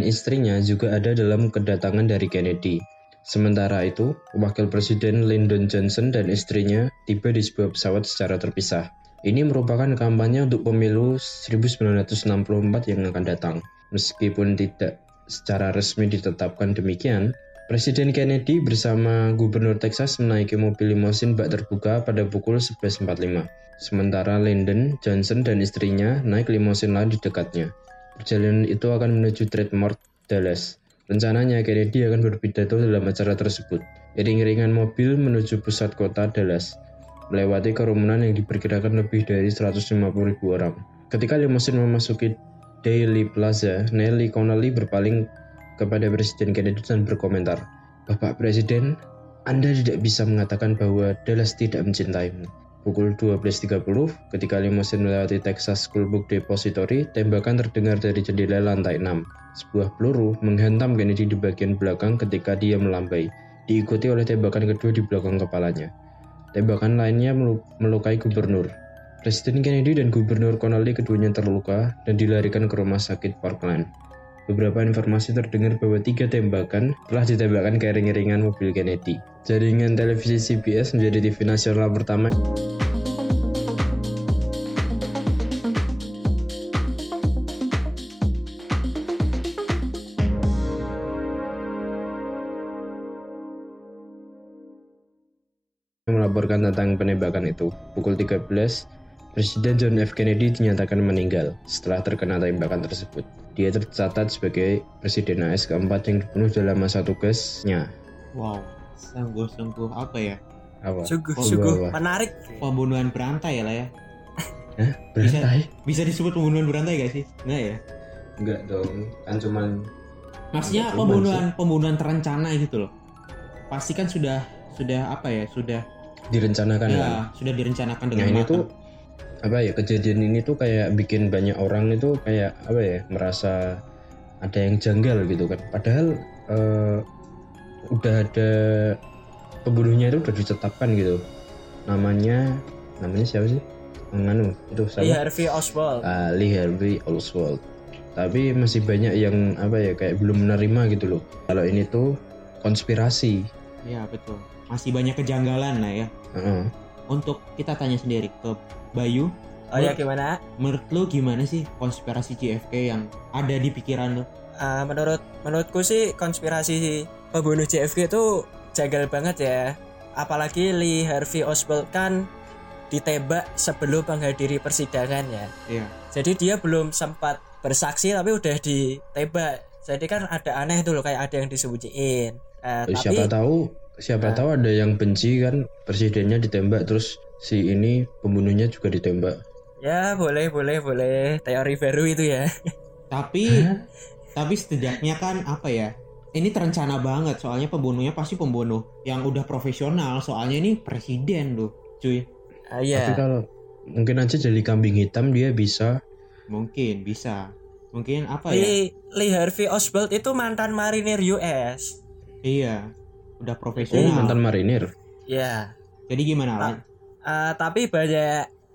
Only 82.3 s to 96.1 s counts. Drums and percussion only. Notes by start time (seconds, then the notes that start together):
82.32 kick, tambourine, shaker
82.45 closed hi-hat
82.56 tambourine, shaker
82.69 tambourine
82.81 kick, snare, clap, tambourine, shaker
82.94 tambourine
83.05 tambourine, shaker
83.18 snare, tambourine
83.30 kick, tambourine, shaker
83.55 snare, tambourine, shaker
83.68 closed hi-hat, tambourine
83.79 kick, snare, clap, tambourine, shaker
84.04 tambourine, shaker
84.17 closed hi-hat, tambourine
84.28 kick, tambourine, shaker
84.41 closed hi-hat
84.53 tambourine, shaker
84.66 snare, tambourine
84.77 kick, snare, clap, tambourine, shaker
84.90 tambourine
85.01 snare, tambourine, shaker
85.15 snare, tambourine, shaker
85.27 kick, snare, tambourine, shaker
85.40 snare, shaker
85.51 open hi-hat, tambourine
85.64 snare, tambourine
85.76 kick, snare, clap, tambourine, shaker
85.89 closed hi-hat
86.00 tambourine, shaker
86.14 tambourine
86.25 kick, tambourine, shaker
86.38 closed hi-hat
86.49 tambourine, shaker
86.62 tambourine
86.74 kick, snare, clap, tambourine, shaker
86.88 tambourine
86.98 tambourine, shaker
87.12 snare, tambourine
87.23 kick, tambourine, shaker
87.48 snare, tambourine, shaker
87.61 closed hi-hat, tambourine
87.72 kick, snare, clap, tambourine, shaker
87.97 tambourine, shaker
88.10 closed hi-hat, tambourine
88.22 kick, tambourine, shaker
88.35 closed hi-hat, tambourine
88.46 tambourine, shaker
88.59 snare, tambourine
88.71 kick, snare, clap, tambourine, shaker
88.84 tambourine
88.95 snare, tambourine, shaker
89.09 snare, tambourine, shaker
89.20 kick, snare, tambourine, shaker
89.33 snare, shaker
89.44 open hi-hat, tambourine
89.58 snare, tambourine
89.69 kick, snare, clap, tambourine, shaker
89.82 tambourine
89.94 tambourine, shaker
90.08 tambourine
90.18 kick, snare
90.43 kick, crash